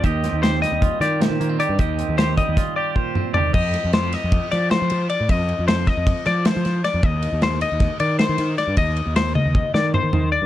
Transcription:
<<
  \new Staff \with { instrumentName = "Clean electric guitar" } { \time 9/8 \key f \mixolydian \tempo 4. = 103 ees''4 c''8 ees''4 d''8 c''4 d''8 | ees''4 c''8 ees''4 d''8 c''4 d''8 | ees''4 c''8 ees''4 d''8 c''4 d''8 | ees''4 c''8 ees''4 d''8 c''4 d''8 |
ees''4 c''8 ees''4 d''8 c''4 d''8 | ees''4 c''8 ees''4 d''8 c''4 d''8 | }
  \new Staff \with { instrumentName = "Clean electric guitar" } { \time 9/8 \key f \mixolydian << { g'8 c'8 g'4 f'8 g'4 bes16 c'16 g'8 | g'8 c'8 g'4 f'8 g'4 c'8 g'8~ | g'1~ g'8 | r1 r8 |
r1 r8 | r1 r8 | } \\ { ees4. g4. bes,4 ees8 | ees4. g4. bes,4 ees8 | r1 r8 | r1 r8 |
r1 r8 | r1 r8 | } >> }
  \new Staff \with { instrumentName = "Picked electric bass" } { \clef bass \time 9/8 \key f \mixolydian ees,8. ees,4 ees,8 r16 ees8. ees16 ees8 r16 g,16 | ees,8. ees,4 ees,16 r2 r8 | f,8. f,4 f,8 r16 f8. f16 f8 r16 a,16 | f,8. f,4 f,8 r16 f8. f16 f8 r16 f,16 |
ees,8. ees,4 ees,8 r16 ees8. ees16 ees8 r16 g,16 | ees,8. ees,4 ees,8 r16 ees8. ees16 ees8 r16 g,16 | }
  \new DrumStaff \with { instrumentName = "Drums" } \drummode { \time 9/8 <hh bd>8 <hh sn>8 <hh sn>8 <hh sn>8 <hh bd>8 <hh sn>8 <hh sn>8 hh8 hh8 | <hh bd>8 hh8 <hh sn>8 <hh bd>8 <hh bd sn>4 bd8 toml8 tomfh8 | <cymc bd>8 <cymr sn>8 <cymr sn>8 <cymr sn>8 <bd cymr>8 <cymr sn>8 <cymr sn>8 cymr8 cymr8 | <bd cymr>8 cymr8 <cymr sn>8 <bd cymr sn>8 <bd cymr>8 <cymr sn>8 <cymr sn>8 <cymr sn>8 <cymr sn>8 |
<bd cymr>8 cymr8 <cymr sn>8 cymr8 <bd cymr sn>8 cymr8 <cymr sn>8 <cymr sn>8 <cymr sn>8 | <bd cymr>8 cymr8 <cymr sn>8 tommh8 bd8 sn8 toml8 tomfh4 | }
>>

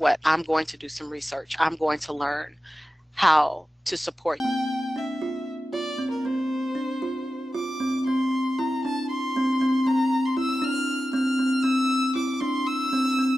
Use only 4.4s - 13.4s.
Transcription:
<<
  \new Staff \with { instrumentName = "Violin" } { \time 7/8 \key c \mixolydian \tempo 4 = 117 g''4 e''4 r8 d''8. bes'16 | c''2~ c''8 d'''4 | c'''4 bes''8 a''8 c'''4. | bes''8. c'''16 e'''8 f'''4 f'''4 |
e'''4 d'''8 c'''8 e'''4. | }
  \new Staff \with { instrumentName = "Kalimba" } { \time 7/8 \key c \mixolydian bes4 d'8 f'4 f'8 c'8 | c'4 d'8 f'4 f'8 c'8 | c'4 e'8 d'4 c'8 c'8 | c'4 e'8 d'4 c'8 c'8 |
c'4 e'8 d'4 c'8 c'8 | }
>>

